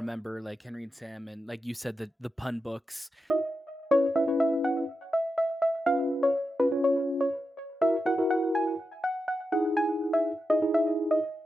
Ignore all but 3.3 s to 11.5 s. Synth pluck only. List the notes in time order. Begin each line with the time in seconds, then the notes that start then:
3.30 D#5
3.91 C#5
4.16 E5
4.40 E5
4.64 F#5
5.13 E5
5.38 E5
5.62 E5
5.86 F5
6.23 C#5
6.60 B4
6.84 C#5
7.21 C#5
7.82 E5
8.06 F#5
8.30 F#5
8.55 G#5
9.04 F#5
9.28 F#5
9.52 F#5
9.77 G#5
10.13 E5
10.50 D#5
10.74 E5
11.11 D#5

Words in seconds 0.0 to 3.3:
remember like Henry and Sam, and like you said, the the pun books,